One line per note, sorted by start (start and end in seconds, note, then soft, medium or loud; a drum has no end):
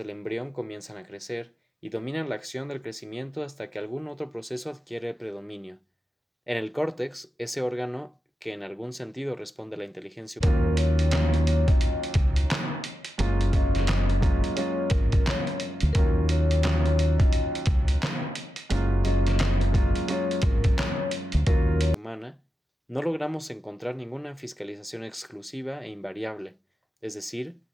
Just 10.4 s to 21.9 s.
10.42 11.64 D#2 loud
10.42 11.08 D#2 medium
10.42 11.09 F#3 medium
10.42 11.09 A#3 medium
10.42 11.09 C#4 medium
10.42 10.74 A#4 loud
10.42 kick loud
10.42 closed hi-hat medium
10.47 11.10 F4 loud
10.77 11.09 C#5 medium
10.77 closed hi-hat medium
10.99 closed hi-hat soft
11.11 12.73 D#2 medium
11.11 12.74 F#3 medium
11.11 12.74 A#3 medium
11.11 12.74 C#4 medium
11.11 12.75 F4 medium
11.11 11.65 C#5 medium
11.11 snare loud
11.11 clap medium
11.11 closed hi-hat loud
11.34 closed hi-hat soft
11.47 closed hi-hat medium
11.67 11.99 D#5 medium
11.67 kick medium
11.67 closed hi-hat soft
11.81 closed hi-hat medium
12.03 closed hi-hat soft
12.14 12.44 C#2 medium
12.14 kick medium
12.14 closed hi-hat medium
12.36 closed hi-hat medium
12.50 snare loud
12.50 clap medium
12.50 closed hi-hat medium
12.84 closed hi-hat medium
13.05 closed hi-hat soft
13.18 14.40 F#1 loud
13.18 13.50 F#2 medium
13.18 13.51 G#3 medium
13.18 13.52 A#3 medium
13.18 13.52 C#4 medium
13.18 13.52 F4 loud
13.18 closed hi-hat medium
13.41 closed hi-hat soft
13.52 14.18 F#2 medium
13.52 14.18 G#3 medium
13.52 14.18 A#3 medium
13.52 14.18 C#4 medium
13.52 14.19 F4 medium
13.52 14.54 D#5 medium
13.52 kick medium
13.52 closed hi-hat medium
13.75 snare soft
13.75 closed hi-hat medium
13.87 snare loud
13.87 clap medium
13.87 closed hi-hat loud
14.10 closed hi-hat soft
14.20 14.54 F#2 medium
14.20 14.54 G#3 medium
14.20 14.54 A#3 medium
14.20 14.55 C#4 medium
14.20 14.55 F4 medium
14.20 kick medium
14.20 closed hi-hat medium
14.44 closed hi-hat soft
14.56 15.86 F#2 medium
14.56 15.86 G#3 medium
14.56 15.87 A#3 medium
14.56 15.87 C#4 medium
14.56 15.87 F4 loud
14.56 14.88 C#5 medium
14.56 closed hi-hat medium
14.90 15.20 G#1 medium
14.90 15.22 A#4 medium
14.90 kick medium
14.90 closed hi-hat medium
15.12 kick medium
15.12 closed hi-hat medium
15.26 15.58 C#5 medium
15.26 snare loud
15.26 clap medium
15.26 closed hi-hat medium
15.47 closed hi-hat soft
15.60 closed hi-hat medium
15.80 15.93 D2 medium
15.80 closed hi-hat soft
15.93 17.16 D#2 loud
15.93 16.60 D#2 medium
15.93 16.61 F#3 medium
15.93 16.25 A#4 loud
15.93 kick loud
15.93 closed hi-hat medium
15.97 16.61 A#3 medium
15.97 16.61 C#4 medium
15.97 16.61 F4 medium
16.29 16.61 C#5 medium
16.29 closed hi-hat medium
16.51 closed hi-hat soft
16.62 18.25 D#2 medium
16.62 18.25 F#3 medium
16.62 18.26 A#3 medium
16.62 18.26 C#4 medium
16.62 18.26 F4 medium
16.62 snare loud
16.62 clap medium
16.62 closed hi-hat loud
16.86 closed hi-hat soft
16.99 closed hi-hat medium
17.18 17.50 D#5 medium
17.18 kick medium
17.18 closed hi-hat soft
17.33 closed hi-hat medium
17.55 closed hi-hat soft
17.66 17.95 C#2 medium
17.66 kick medium
17.66 closed hi-hat medium
17.88 closed hi-hat medium
18.02 snare loud
18.02 clap medium
18.02 closed hi-hat medium
18.35 closed hi-hat medium
18.56 closed hi-hat soft
18.70 19.92 F#1 loud
18.70 19.02 F#2 medium
18.70 19.03 G#3 medium
18.70 19.03 A#3 medium
18.70 19.04 C#4 medium
18.70 19.04 F4 loud
18.70 closed hi-hat medium
19.04 19.69 F#2 medium
19.04 19.70 G#3 medium
19.04 19.70 A#3 medium
19.04 19.70 C#4 medium
19.04 19.70 F4 medium
19.04 20.04 D#5 medium
19.04 closed hi-hat medium
19.27 snare soft
19.27 closed hi-hat medium
19.39 snare loud
19.39 clap medium
19.39 closed hi-hat loud
19.61 closed hi-hat soft
19.72 20.05 F#2 medium
19.72 20.06 G#3 medium
19.72 20.06 A#3 medium
19.72 20.06 C#4 medium
19.72 20.07 F4 loud
19.72 kick medium
19.72 closed hi-hat medium
19.95 closed hi-hat soft
20.08 21.38 F#2 medium
20.08 21.38 G#3 medium
20.08 21.38 A#3 medium
20.08 21.39 C#4 medium
20.08 21.39 F4 loud
20.08 20.41 C#5 medium
20.08 closed hi-hat medium
20.31 closed hi-hat soft
20.42 20.71 G#1 medium
20.42 20.75 A#4 medium
20.42 kick medium
20.42 closed hi-hat medium
20.64 kick medium
20.64 closed hi-hat medium
20.78 21.09 C#5 medium
20.78 snare loud
20.78 clap medium
20.78 closed hi-hat medium
21.11 closed hi-hat medium
21.32 21.45 D2 medium
21.32 closed hi-hat soft
21.46 21.94 D#2 loud
21.46 21.94 F#3 medium
21.46 21.94 A#3 medium
21.46 21.94 C#4 medium
21.46 21.94 F4 loud
21.46 21.78 A#4 loud
21.46 kick loud
21.46 closed hi-hat medium
21.81 21.94 C#5 medium
21.81 closed hi-hat medium